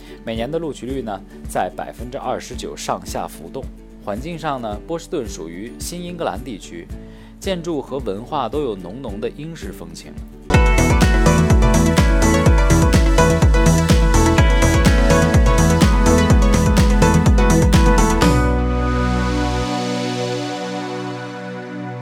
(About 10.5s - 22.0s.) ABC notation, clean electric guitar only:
X:1
M:4/4
L:1/8
Q:1/4=125
K:Bdor
V:1 name="Clean electric guitar"
[FA]2 [A,F]4 [CE]2- | [CE]8 | [CE]2 [A,C]4 [G,B,]2- | [G,B,]8 |
B,8- | B,8 |]